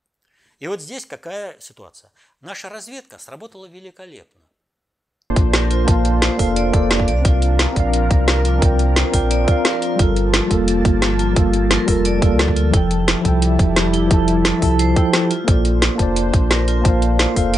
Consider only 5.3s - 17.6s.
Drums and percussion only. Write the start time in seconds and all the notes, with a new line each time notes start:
5.36 kick, closed hi-hat
5.53 snare, closed hi-hat
5.71 closed hi-hat
5.88 kick, closed hi-hat
6.05 closed hi-hat
6.22 snare, closed hi-hat
6.39 kick, open hi-hat
6.56 closed hi-hat
6.73 kick, closed hi-hat
6.91 snare, closed hi-hat
7.00 kick
7.08 closed hi-hat
7.25 kick, closed hi-hat
7.42 closed hi-hat
7.59 snare, closed hi-hat
7.76 kick, closed hi-hat
7.93 closed hi-hat
8.11 kick, closed hi-hat
8.28 snare, closed hi-hat
8.45 closed hi-hat
8.62 kick, closed hi-hat
8.79 closed hi-hat
8.96 snare, closed hi-hat
9.14 kick, open hi-hat
9.31 closed hi-hat
9.48 kick, closed hi-hat
9.65 snare, closed hi-hat
9.82 closed hi-hat
9.99 kick, closed hi-hat
10.16 closed hi-hat
10.34 snare, closed hi-hat
10.51 kick, closed hi-hat
10.68 closed hi-hat
10.85 kick, closed hi-hat
11.02 snare, closed hi-hat
11.19 closed hi-hat
11.36 kick, closed hi-hat
11.53 closed hi-hat
11.71 snare, closed hi-hat
11.88 kick, open hi-hat
12.05 closed hi-hat
12.22 kick, closed hi-hat
12.39 snare, closed hi-hat
12.48 kick
12.56 closed hi-hat
12.74 kick, closed hi-hat
12.91 closed hi-hat
13.08 snare, closed hi-hat
13.25 kick, closed hi-hat
13.42 closed hi-hat
13.59 kick, closed hi-hat
13.76 snare, closed hi-hat
13.94 closed hi-hat
14.11 kick, closed hi-hat
14.28 closed hi-hat
14.45 snare, closed hi-hat
14.62 kick, open hi-hat
14.79 closed hi-hat
14.96 kick, closed hi-hat
15.13 snare, closed hi-hat
15.31 closed hi-hat
15.48 kick, closed hi-hat
15.65 closed hi-hat
15.82 snare, closed hi-hat
15.99 kick, closed hi-hat
16.16 closed hi-hat
16.34 kick, closed hi-hat
16.51 snare, closed hi-hat
16.68 closed hi-hat
16.85 kick, closed hi-hat
17.02 closed hi-hat
17.19 snare, closed hi-hat
17.36 kick, open hi-hat
17.54 closed hi-hat